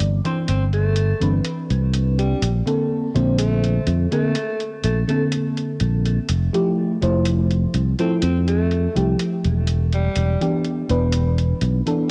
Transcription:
Already playing: fm electric piano E3 C4 D4 D5
0.00 fingered electric bass G1, closed hi-hat
0.25 fm electric piano E3 C4 D4 C5, alto saxophone C4, closed hi-hat
0.48 fingered electric bass G1, alto saxophone C4, closed hi-hat
0.73 alto saxophone A3, closed hi-hat
0.96 closed hi-hat
1.20 fingered electric bass G1, fm electric piano E3 C4 D4 B4, closed hi-hat
1.45 closed hi-hat
1.70 fingered electric bass C2, closed hi-hat
1.94 closed hi-hat
2.19 alto saxophone G3, closed hi-hat
2.42 fingered electric bass A#1, closed hi-hat
2.66 fm electric piano D3 A#3 C4 A4, closed hi-hat
3.15 fingered electric bass A#1, fm electric piano A#2 D3 C4 C5, closed hi-hat
3.38 alto saxophone A3, closed hi-hat
3.64 closed hi-hat
3.87 fingered electric bass F2, closed hi-hat
4.11 fm electric piano D3 A#3 C4 A#4, alto saxophone A3, closed hi-hat
4.35 closed hi-hat
4.60 closed hi-hat
4.84 fingered electric bass A#1, alto saxophone A3, closed hi-hat
5.07 fm electric piano D3 A#3 C4 A4, alto saxophone A3, closed hi-hat
5.32 closed hi-hat
5.57 closed hi-hat
5.80 fingered electric bass A#1, closed hi-hat
6.05 closed hi-hat
6.29 fingered electric bass F1, closed hi-hat
6.53 fm electric piano F3 A3 E4 G4, closed hi-hat
7.02 fingered electric bass F1, fm electric piano F3 A3 E4 C5, closed hi-hat
7.25 closed hi-hat
7.51 closed hi-hat
7.74 fingered electric bass C2, closed hi-hat
7.99 fm electric piano F3 A3 E4 A4, alto saxophone C4, closed hi-hat
8.22 fingered electric bass F2, alto saxophone C4, closed hi-hat
8.48 alto saxophone A3, closed hi-hat
8.71 closed hi-hat
8.95 fingered electric bass C2, fm electric piano F3 A3 E4 G4, closed hi-hat
9.19 closed hi-hat
9.44 fingered electric bass E1, closed hi-hat
9.67 closed hi-hat
9.93 alto saxophone G3, closed hi-hat
10.16 fingered electric bass E1, closed hi-hat
10.41 fm electric piano E3 B3 D4 G4, closed hi-hat
10.65 closed hi-hat
10.89 fingered electric bass E1, fm electric piano E3 B3 D4 B4, closed hi-hat
11.13 closed hi-hat
11.38 closed hi-hat
11.61 fingered electric bass B1, closed hi-hat
11.86 fm electric piano E3 B3 D4 A4, closed hi-hat

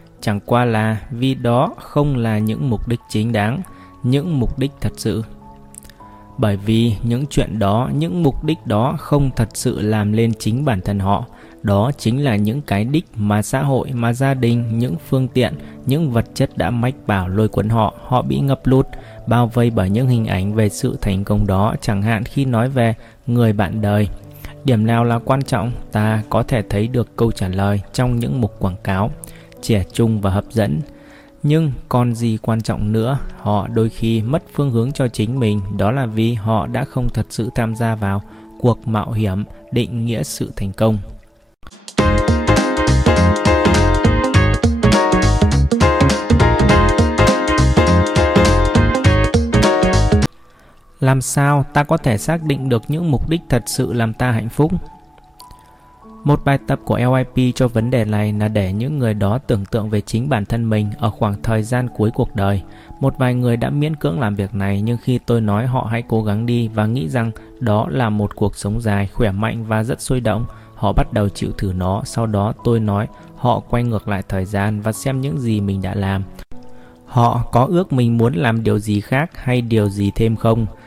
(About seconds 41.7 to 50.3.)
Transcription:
41.88 closed hi-hat
41.98 fm bass F1, clean electric guitar G#3, horn section D#4 F4 G#4 C5, grand piano D#4 F4 G#4 C5, kick, closed hi-hat, tambourine
42.18 closed hi-hat
42.28 clean electric guitar A#3, kick, closed hi-hat, tambourine
42.47 fm bass G#1, horn section D#4 F4 G#4 C5, grand piano D#4 F4 G#4 C5, muted clean electric guitar stroke, closed hi-hat
42.57 clean electric guitar C4, snare, clap, closed hi-hat, tambourine
42.77 fm bass C2, horn section D#4 F4 G#4 C5, closed hi-hat
42.87 fm bass C2, muted clean electric guitar stroke, open hi-hat, tambourine
43.06 clean electric guitar A#3, grand piano D#4 F4 G#4 C5, kick, closed hi-hat
43.16 fm bass F2, clean electric guitar G#3, closed hi-hat, tambourine
43.36 closed hi-hat
43.45 fm bass F2, grand piano D#4 F4 G#4 C5, muted clean electric guitar stroke, kick, snare, clap, closed hi-hat, tambourine
43.65 fm bass F2, clean electric guitar G#3, horn section D#4 F4 G#4 C5, grand piano D#4 F4 G#4 C5, kick, closed hi-hat
43.75 fm bass F1, muted clean electric guitar stroke, snare, clap, closed hi-hat, tambourine
43.94 closed hi-hat
44.04 fm bass G#1, clean electric guitar A#3, horn section D#4 F4 G#4 C5, kick, closed hi-hat
44.24 clean electric guitar C4, closed hi-hat
44.33 fm bass G#1, horn section D#4 F#4 G#4 C#5, kick, closed hi-hat, tambourine
44.54 muted clean electric guitar stroke, closed hi-hat
44.63 clean electric guitar A#3, kick, closed hi-hat, tambourine
44.82 fm bass A#1, clean electric guitar G#3, horn section D#4 F#4 G#4 C#5, closed hi-hat
44.92 grand piano D#4 F#4 A#4 C#5, snare, clap, closed hi-hat, tambourine
45.12 fm bass G#1, clean electric guitar F#3, horn section D#4 F#4 G#4 C#5, closed hi-hat
45.22 fm bass G#1, muted clean electric guitar stroke, open hi-hat, tambourine
45.42 clean electric guitar G#3, kick, closed hi-hat
45.51 fm bass C#2, closed hi-hat, tambourine
45.71 clean electric guitar A#3, closed hi-hat
45.81 fm bass C#3, grand piano D#4 F4 G#4 C5, muted clean electric guitar stroke, kick, snare, clap, closed hi-hat, tambourine
46.00 fm bass C#3, clean electric guitar C4, horn section C#4 F4 G#4 C5, kick, closed hi-hat
46.10 snare, clap, closed hi-hat, tambourine
46.30 fm bass C#2, clean electric guitar A#3, kick, closed hi-hat
46.39 fm bass A#1, grand piano D#4 F4 G#4 A#4, kick, closed hi-hat
46.59 fm bass C2, clean electric guitar G#3, closed hi-hat
46.69 fm bass F1, clean electric guitar G#3, horn section D#4 F4 G#4 C5, grand piano D#4 F4 G#4 C5, kick, closed hi-hat, tambourine
46.89 closed hi-hat
46.98 clean electric guitar A#3, kick, closed hi-hat, tambourine
47.18 fm bass G#1, horn section D#4 F4 G#4 C5, grand piano D#4 F4 G#4 C5, muted clean electric guitar stroke, closed hi-hat
47.28 clean electric guitar C4, snare, clap, closed hi-hat, tambourine
47.47 fm bass C2, horn section D#4 F4 G#4 C5, closed hi-hat
47.58 fm bass C2, muted clean electric guitar stroke, open hi-hat, tambourine
47.77 clean electric guitar A#3, grand piano D#4 F4 G#4 C5, kick, closed hi-hat
47.87 fm bass F2, clean electric guitar G#3, closed hi-hat, tambourine
48.07 closed hi-hat
48.16 fm bass F2, grand piano D#4 F4 G#4 C5, muted clean electric guitar stroke, kick, snare, clap, closed hi-hat, tambourine
48.35 fm bass F2, clean electric guitar G#3, horn section D#4 F4 G#4 C5, grand piano D#4 F4 G#4 C5, kick, closed hi-hat
48.45 fm bass F1, snare, clap, closed hi-hat, tambourine
48.65 closed hi-hat
48.74 fm bass G#1, clean electric guitar A#3, horn section D#4 F4 G#4 C5, kick, closed hi-hat
48.94 clean electric guitar C4, closed hi-hat
49.04 fm bass G#1, horn section D#4 F#4 G#4 C#5, kick, closed hi-hat, tambourine
49.24 muted clean electric guitar stroke, closed hi-hat
49.34 clean electric guitar A#3, kick, closed hi-hat, tambourine
49.53 fm bass A#1, clean electric guitar G#3, horn section D#4 F#4 G#4 C#5, closed hi-hat
49.63 grand piano D#4 F#4 A#4 C#5, snare, clap, closed hi-hat, tambourine
49.83 fm bass G#1, clean electric guitar F#3, horn section D#4 F#4 G#4 C#5, closed hi-hat
49.92 fm bass G#1, muted clean electric guitar stroke, open hi-hat, tambourine
50.12 clean electric guitar G#3, kick, closed hi-hat
50.22 fm bass C#2, closed hi-hat, tambourine

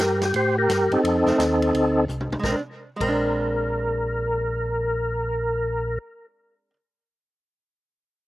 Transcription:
Already playing: tonewheel organ G4
0.00 tonewheel organ G2 A#4
0.21 tonewheel organ G4, snare, ride
0.34 tonewheel organ A2 G4 C5, ride
0.58 tonewheel organ G4 A#4
0.69 tonewheel organ G2, snare, hi-hat pedal, ride
0.91 tonewheel organ G2 C4 D#4 A4, ride
1.04 tonewheel organ F2, ride
1.26 tonewheel organ F2, hollow-body jazz guitar D#3 A3 C4, snare
1.39 tonewheel organ D#2, snare, hi-hat pedal, ride
1.62 ride
1.73 tonewheel organ D2, ride
2.08 tonewheel organ C2, hi-hat pedal, mid tom
2.21 mid tom
2.31 tonewheel organ C2, mid tom
2.39 tonewheel organ A#1, hollow-body jazz guitar G#3
2.44 hollow-body jazz guitar C4, tonewheel organ A#4, kick, snare
2.51 hollow-body jazz guitar D4
2.96 hollow-body jazz guitar G#3
3.00 tonewheel organ A#1 A#4, hollow-body jazz guitar C4, kick, crash
3.08 hollow-body jazz guitar D4

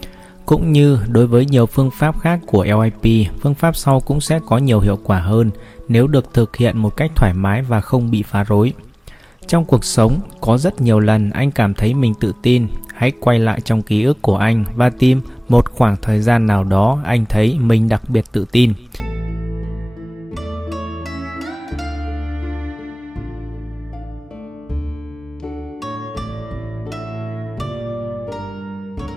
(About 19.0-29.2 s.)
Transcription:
Already playing: upright bass A1, cello E3, nylon-string guitar A3, mandolin A4
19.28 nylon-string guitar E4
19.63 nylon-string guitar A3
19.97 nylon-string guitar E4
20.31 upright bass E2, nylon-string guitar A3, cello A3
20.37 mandolin D5
20.67 cello A3, nylon-string guitar E4
20.72 mandolin C#5
21.01 nylon-string guitar A3
21.05 cello C#4, mandolin E5
21.36 nylon-string guitar E4, cello E4
21.41 mandolin G5
21.67 upright bass D2, nylon-string guitar D3, cello E4, mandolin G5
21.75 cello D4, mandolin F5
22.08 nylon-string guitar A3
22.42 nylon-string guitar F4
22.79 nylon-string guitar A3
23.16 upright bass A1, nylon-string guitar F4
23.54 nylon-string guitar A3
23.93 nylon-string guitar D4 F5
24.31 nylon-string guitar A3 D5
24.69 upright bass D2, nylon-string guitar D3
25.42 nylon-string guitar D4 F#4 A4
25.82 cello A2, mandolin C#5
26.15 upright bass A1, cello A2, nylon-string guitar A3, mandolin D5
26.51 upright bass A1
26.86 cello A2, nylon-string guitar D4 F#4 A4
26.92 mandolin E5
27.57 upright bass G1, cello A#2, nylon-string guitar G3, mandolin D5
28.27 nylon-string guitar D4 G4 A#4
28.32 cello G2, mandolin A#4
28.97 upright bass D2, cello A2, nylon-string guitar D3, mandolin C#5
29.08 cello G2, mandolin A#4

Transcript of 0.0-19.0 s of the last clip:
Cũng như đối với nhiều phương pháp khác của LIP, phương pháp sau cũng sẽ có nhiều hiệu quả hơn nếu được thực hiện một cách thoải mái và không bị phá rối. Trong cuộc sống, có rất nhiều lần anh cảm thấy mình tự tin, hãy quay lại trong ký ức của anh và tìm một khoảng thời gian nào đó anh thấy mình đặc biệt tự tin.